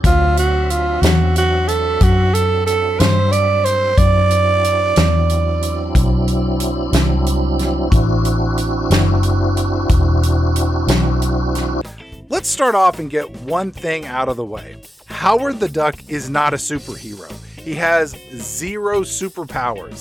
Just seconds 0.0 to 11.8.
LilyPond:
<<
  \new Staff \with { instrumentName = "Tenor saxophone" } { \time 12/8 \key d \mixolydian \tempo 4. = 61 f'8 fis'8 f'8 fis'8 fis'8 a'8 fis'8 a'8 a'8 c''8 d''8 c''8 | d''2. r2. | r1. | }
  \new Staff \with { instrumentName = "Tonewheel organ" } { \time 12/8 \key d \mixolydian <fis c' d' e''>1. | <fis c' d' e'>1. | <c' d' e' fis'>1. | }
  \new Staff \with { instrumentName = "Fingered electric bass" } { \clef bass \time 12/8 \key d \mixolydian d,4. e,4. fis,4. g,4. | fis,4. e,4. b,,4. c,4. | a,,4. fis,,4. e,,4. b,,4. | }
  \new DrumStaff \with { instrumentName = "Drums" } \drummode { \time 12/8 <hh bd>8 hh8 hh8 <hh sn>8 hh8 hh8 <hh bd>8 hh8 hh8 <hh sn>8 hh8 hh8 | <hh bd>8 hh8 hh8 <hh sn>8 hh8 hh8 <hh bd>8 hh8 hh8 <hh sn>8 hh8 <hh sn>8 | <hh bd>8 hh8 hh8 <hh sn>8 hh8 hh8 <hh bd>8 hh8 hh8 <hh sn>8 hh8 <hh sn>8 | }
>>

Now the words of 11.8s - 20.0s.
Let's start off and get one thing out of the way. Howard the Duck is not a superhero. He has zero superpowers.